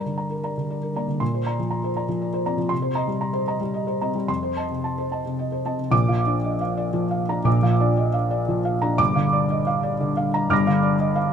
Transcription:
0.00 1.17 G2 soft
0.00 0.30 A#4 soft
0.00 0.44 D5 soft
0.00 0.18 A#5 soft
0.05 0.26 D3 soft
0.18 0.39 A#5 soft
0.30 0.51 A#4 soft
0.44 0.55 D5 soft
0.44 0.56 A#5 soft
0.57 0.78 D3 soft
0.70 0.91 D5 soft
0.83 1.03 A#4 soft
0.96 1.21 A#3 soft
0.96 1.07 D5 soft
0.96 1.07 A#5 soft
1.08 1.20 D3 soft
1.20 2.67 A#2 medium
1.20 1.40 C6 medium
1.34 1.54 C5 soft
1.46 1.57 D5 soft
1.46 1.57 A#5 soft
1.59 1.79 F3 soft
1.71 1.91 A#5 soft
1.84 2.04 C5 soft
1.96 2.07 D5 soft
1.96 2.08 A#5 soft
2.08 2.28 F3 soft
2.22 2.41 D5 soft
2.34 2.54 C5 soft
2.46 2.71 C4 soft
2.46 2.57 D5 soft
2.46 2.57 A#5 soft
2.58 2.71 F3 soft
2.69 4.23 C3 medium
2.69 2.90 C6 medium
2.82 3.03 C5 soft
2.95 3.07 D#5 soft
2.95 3.07 A#5 soft
3.07 3.29 G3 soft
3.21 3.42 A#5 medium
3.33 3.55 C5 medium
3.48 3.59 D#5 soft
3.48 3.60 A#5 medium
3.61 3.82 G3 soft
3.74 3.95 D#5 soft
3.87 4.09 C5 soft
4.01 4.29 C4 soft
4.01 4.14 D#5 soft
4.01 4.14 A#5 soft
4.15 4.29 G3 soft
4.28 5.88 F2 medium
4.28 4.51 C6 medium
4.43 4.65 C5 soft
4.57 4.69 D#5 soft
4.57 4.69 A5 soft
4.70 4.92 C3 soft
4.84 5.06 A5 soft
4.98 5.20 C5 soft
5.12 5.24 D#5 soft
5.12 5.24 A5 soft
5.25 5.47 C3 soft
5.39 5.60 D#5 soft
5.52 5.74 C5 soft
5.65 5.92 C4 soft
5.65 5.78 D#5 soft
5.65 5.78 A5 soft
5.79 5.92 C3 soft
5.91 7.41 A#1 medium
5.91 7.42 A#2 medium
5.91 6.19 D6 medium
6.08 6.37 F3 soft
6.08 6.36 F5 medium
6.27 6.54 D4 soft
6.27 6.54 D5 soft
6.44 6.61 D#5 soft
6.61 6.88 F5 medium
6.77 7.05 D5 medium
6.93 7.21 F3 medium
7.11 7.39 F5 soft
7.29 7.56 D4 medium
7.29 7.56 A#5 medium
7.44 8.94 A#1 medium
7.44 8.94 A#2 medium
7.44 7.73 D6 medium
7.62 7.90 F3 soft
7.62 7.90 F5 medium
7.80 8.07 D4 soft
7.80 8.07 D5 medium
7.97 8.14 D#5 soft
8.14 8.41 F5 medium
8.31 8.58 D5 medium
8.49 8.75 F3 medium
8.65 8.92 F5 medium
8.82 8.99 D4 medium
8.82 8.99 A#5 medium
8.98 10.46 G1 medium
8.98 10.46 G2 medium
8.98 9.26 D6 medium
9.15 9.43 D3 medium
9.15 9.43 F5 medium
9.33 9.60 D5 medium
9.50 9.67 D#5 medium
9.67 9.94 F5 medium
9.83 10.10 D5 medium
10.00 10.27 D3 medium
10.17 10.44 F5 medium
10.34 10.61 A#5 medium
10.49 11.32 G1 medium
10.49 11.32 G2 medium
10.49 10.77 D6 medium
10.49 11.32 F6 medium
10.53 11.32 A#6 medium
10.67 10.94 D3 medium
10.67 10.94 F5 medium
10.83 11.10 D5 medium
10.99 11.16 D#5 medium
11.16 11.32 F5 medium

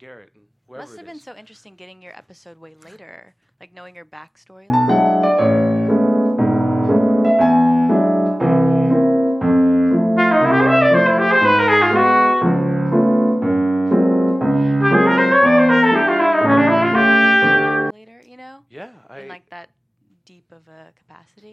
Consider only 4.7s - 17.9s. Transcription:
4.70 4.81 B1 medium
4.70 4.88 A5 medium
4.88 5.24 F#3 soft
4.88 5.24 G#3 soft
4.88 5.24 D4 soft
4.88 5.24 E4 medium
4.88 5.22 F#5 medium
5.23 5.38 D5 medium
5.38 5.82 A1 medium
5.38 5.85 C#5 medium
5.88 6.24 G#3 soft
5.88 6.25 A3 soft
5.88 6.25 B3 soft
5.88 6.25 C#4 medium
6.38 6.82 E1 medium
6.38 6.82 G#2 medium
6.89 7.25 G#3 soft
6.89 7.25 A3 soft
6.89 7.25 B3 soft
6.89 7.25 C#4 medium
7.25 7.39 E5 medium
7.39 7.82 E2 medium
7.39 7.87 G#5 medium
7.89 8.25 F#3 medium
7.89 8.25 G#3 soft
7.89 8.25 D4 medium
7.89 8.25 E4 medium
8.40 8.84 C2 medium
8.40 8.83 E3 medium
8.90 9.26 A#3 medium
8.90 9.26 C4 soft
8.90 9.26 E4 soft
9.41 9.84 F2 medium
9.91 10.26 F3 soft
9.91 10.27 A3 soft
9.91 10.27 E4 soft
10.17 10.33 F4 medium
10.32 10.46 D#4 medium
10.41 10.84 C2 medium
10.45 10.53 E4 medium
10.52 10.62 G4 medium
10.61 10.69 C5 medium
10.67 10.83 E5 medium
10.82 10.96 D5 medium
10.90 11.26 F3 soft
10.90 11.27 A3 soft
10.90 11.27 E4 medium
10.94 11.09 C5 medium
11.08 11.20 E4 medium
11.19 11.33 G4 medium
11.32 11.47 C5 medium
11.41 11.84 G#2 medium
11.45 11.61 B4 medium
11.59 11.70 A#4 medium
11.69 11.84 G#4 medium
11.82 11.97 F4 medium
11.90 12.27 G#3 soft
11.90 12.27 B3 soft
11.90 12.27 F#4 medium
11.96 12.43 F#4 medium
12.41 12.85 C#2 medium
12.41 12.85 F3 medium
12.91 13.27 A3 soft
12.91 13.27 B3 soft
12.91 13.27 C#4 soft
12.91 13.27 F4 medium
13.42 13.85 F#2 medium
13.91 14.27 F#3 soft
13.91 14.27 G#3 soft
13.91 14.27 A#3 soft
13.91 14.27 C4 soft
13.91 14.27 F4 medium
14.41 14.85 C#2 medium
14.82 14.96 G4 medium
14.90 15.27 F#3 medium
14.90 15.27 G#3 soft
14.90 15.27 A#3 soft
14.90 15.27 C4 soft
14.90 15.27 F4 medium
14.90 15.08 G#4 medium
15.07 15.20 A#4 medium
15.18 15.34 C5 medium
15.33 15.48 C#5 medium
15.42 15.85 E2 medium
15.46 15.60 D5 medium
15.58 15.71 C5 medium
15.69 15.85 A#4 medium
15.83 15.97 A4 medium
15.90 16.27 G3 soft
15.90 16.27 D4 soft
15.90 16.27 E4 medium
15.95 16.10 G4 medium
16.08 16.21 F4 medium
16.20 16.35 E4 medium
16.33 16.48 D#4 medium
16.40 16.85 A1 medium
16.40 16.84 C#3 medium
16.46 16.59 C#4 medium
16.58 16.70 D4 medium
16.68 16.84 E4 medium
16.83 16.97 F4 medium
16.91 17.27 A3 soft
16.91 17.28 C#4 soft
16.91 17.28 G4 soft
16.91 17.91 G4 medium
17.42 17.85 D2 medium

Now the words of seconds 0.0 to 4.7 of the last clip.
Garrett and whoever. Must have it been so interesting getting your episode way later, like knowing your backstory